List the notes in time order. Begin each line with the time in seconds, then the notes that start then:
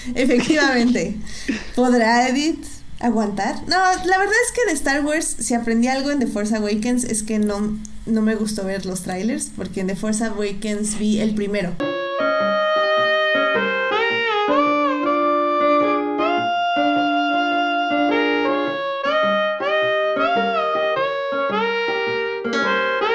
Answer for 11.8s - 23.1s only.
Already playing: C#5
11.82 D#3
12.20 C#4 D#5
12.40 G3
12.76 G4
12.97 A#2
13.34 C#4
13.54 G3 A#4 C5
13.91 G4 A#4
14.10 A#2
14.33 G#4
14.48 D4 D5
14.66 F3
14.91 C5
15.03 F4 D5
15.22 F2
15.60 D4
15.80 F3 G#4
16.18 F4 F5
16.37 A#2
16.76 D4
16.96 F3
17.33 F4
17.51 F2
17.90 D4
18.08 F3 G#4 A#4
18.48 F4 C#5
18.67 D#3
19.03 C#4 D#5
19.23 G3
19.60 G4 D#5
19.81 A#2
20.16 C#4 F5
20.35 G3 A#4
20.59 D#5
20.75 G4 D#5
20.96 D#3 C#5
21.32 C#4
21.49 G3 A#4
21.88 G4
22.06 A#2
22.44 A#3
22.53 C#4
22.62 G3 A#4 C5
23.01 G4 A#4